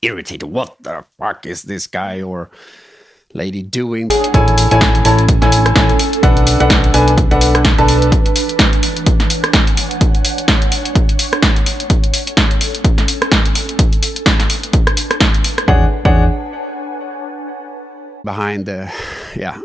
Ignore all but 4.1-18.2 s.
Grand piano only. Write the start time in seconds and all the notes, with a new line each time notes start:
4.34 E4 A4 C#5 G#5
4.71 E4 A4 C#5 G#5
5.05 E4 A4 C#5 A5
5.42 E4 A4 C#5 G#5
5.76 E4 A4 C#5 G#5
6.23 D4 A4 B4 F#5
6.60 D4 A4 B4 F#5
6.94 D4 A4 B4 G#5
7.31 D4 A4 B4 F#5
7.78 D4 A4 B4 A5
15.68 D4 G#4 C#5 F#5
16.05 D4 G#4 C#5 F#5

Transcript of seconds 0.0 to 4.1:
irritated what the fuck is this guy or lady doing